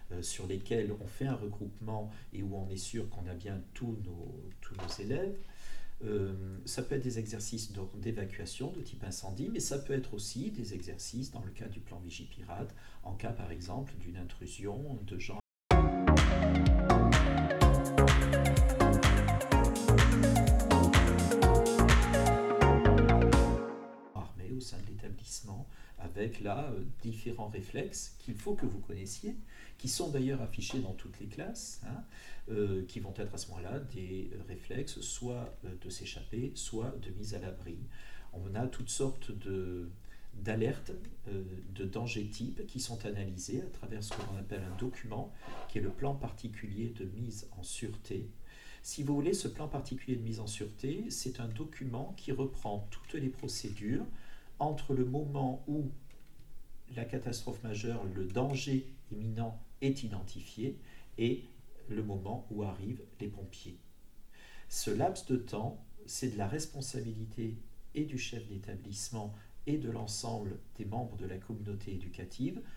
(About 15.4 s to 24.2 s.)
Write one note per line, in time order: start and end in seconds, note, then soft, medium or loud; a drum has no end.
15.71 15.87 D#2 loud
15.71 17.59 D#3 medium
15.71 15.82 F#3 loud
15.71 17.59 F#3 medium
15.71 17.59 C#4 medium
15.71 16.52 F4 medium
15.71 16.52 F#4 medium
15.71 16.52 C#5 medium
15.71 19.48 F5 medium
15.71 kick loud
16.07 16.63 D#2 medium
16.07 16.17 F#4 medium
16.18 16.29 D#5 loud
16.18 kick loud
16.18 clap loud
16.31 16.41 C#5 medium
16.42 16.53 D#5 medium
16.55 16.65 F5 medium
16.66 kick loud
16.79 16.88 C#4 medium
16.90 17.15 A#1 medium
16.90 17.51 F4 medium
16.90 17.01 F4 medium
16.90 17.51 F#4 medium
16.90 17.51 C#5 medium
17.14 17.46 D#2 medium
17.14 17.25 D#5 medium
17.14 kick loud
17.14 clap loud
17.26 17.36 C#5 medium
17.38 17.48 F5 medium
17.50 17.60 C#5 medium
17.61 17.77 C#2 loud
17.61 19.50 C#3 medium
17.61 17.72 G#3 medium
17.61 18.42 C#4 medium
17.61 18.43 F4 medium
17.61 19.50 C5 medium
17.61 18.43 C5 loud
17.61 kick loud
17.61 shaker medium
17.74 shaker soft
17.85 shaker medium
17.98 18.53 C#2 medium
17.98 18.07 G#4 medium
17.98 shaker medium
18.09 18.20 C#5 loud
18.09 kick loud
18.09 clap loud
18.09 shaker medium
18.21 18.31 C5 medium
18.21 shaker medium
18.33 18.44 C#5 loud
18.33 shaker soft
18.45 18.55 F5 medium
18.45 shaker medium
18.57 kick loud
18.57 shaker medium
18.69 18.79 C4 medium
18.69 shaker medium
18.80 18.96 G#1 medium
18.80 19.41 C#4 medium
18.80 19.42 F4 medium
18.80 18.91 F4 medium
18.80 19.42 C5 medium
18.80 shaker medium
18.93 shaker medium
19.04 19.36 G#1 medium
19.04 19.15 C#5 loud
19.04 kick loud
19.04 clap loud
19.04 shaker medium
19.17 19.26 C5 medium
19.17 shaker soft
19.28 19.39 F5 medium
19.28 shaker medium
19.41 19.50 C5 medium
19.41 shaker medium
19.52 19.68 A#1 loud
19.52 21.40 G#3 medium
19.52 19.63 G#3 medium
19.52 23.29 A#3 medium
19.52 20.33 C#4 medium
19.52 21.40 C#4 medium
19.52 20.33 G#4 medium
19.52 20.33 A#4 loud
19.52 kick loud
19.52 shaker medium
19.64 closed hi-hat soft
19.64 shaker soft
19.76 open hi-hat medium
19.76 shaker medium
19.88 20.44 A#1 medium
19.88 19.98 G#4 medium
19.88 closed hi-hat medium
19.88 shaker medium
19.99 20.10 C#5 loud
19.99 kick loud
19.99 clap loud
19.99 shaker medium
20.12 20.22 A#4 medium
20.12 closed hi-hat medium
20.12 shaker medium
20.23 20.34 C#5 loud
20.23 open hi-hat medium
20.23 shaker soft
20.36 20.46 F5 medium
20.36 closed hi-hat medium
20.36 shaker medium
20.47 kick loud
20.47 shaker medium
20.60 20.69 A#3 medium
20.60 closed hi-hat medium
20.60 shaker medium
20.71 20.87 F2 medium
20.71 21.32 C#4 medium
20.71 20.82 F4 medium
20.71 21.32 G#4 medium
20.71 21.32 A#4 medium
20.71 open hi-hat medium
20.71 shaker medium
20.83 closed hi-hat medium
20.83 shaker medium
20.95 21.27 F2 medium
20.95 21.06 C#5 loud
20.95 kick loud
20.95 clap loud
20.95 shaker medium
21.07 21.17 A#4 medium
21.07 closed hi-hat medium
21.07 shaker medium
21.18 21.29 F5 medium
21.18 open hi-hat medium
21.18 shaker medium
21.31 21.41 A#4 medium
21.31 closed hi-hat medium
21.31 shaker medium
21.42 21.58 A#1 loud
21.42 21.53 F#3 medium
21.42 22.23 F4 medium
21.42 22.24 F#4 medium
21.42 23.31 G#4 medium
21.42 22.24 A#4 medium
21.42 23.31 F5 medium
21.42 kick loud
21.42 shaker medium
21.55 closed hi-hat soft
21.55 shaker soft
21.66 open hi-hat medium
21.66 shaker medium
21.79 22.34 A#1 medium
21.79 21.88 F#4 medium
21.79 closed hi-hat medium
21.79 shaker medium
21.90 22.01 C#5 loud
21.90 kick loud
21.90 clap loud
21.90 shaker medium
22.02 22.12 A#4 medium
22.02 closed hi-hat medium
22.02 shaker medium
22.13 22.25 C#5 medium
22.13 open hi-hat medium
22.13 shaker soft
22.26 22.36 F5 medium
22.26 closed hi-hat medium
22.26 shaker medium
22.50 22.60 A#3 medium
22.61 22.77 C#2 medium
22.61 23.22 F4 medium
22.61 22.72 F4 medium
22.61 23.23 F#4 medium
22.61 23.23 A#4 loud
22.85 23.07 G#1 medium
22.85 22.96 C#5 loud
22.98 23.07 A#4 medium
23.09 23.30 A#1 medium
23.09 23.20 F5 medium
23.22 23.31 A#4 medium
23.33 23.55 G#3 medium
23.33 23.55 A#3 medium
23.33 23.55 C#4 medium
23.33 23.55 F4 medium
23.33 23.55 G#4 medium
23.33 23.55 A#4 loud
23.33 23.55 C#5 medium
23.33 kick loud
23.33 snare loud
23.33 open hi-hat medium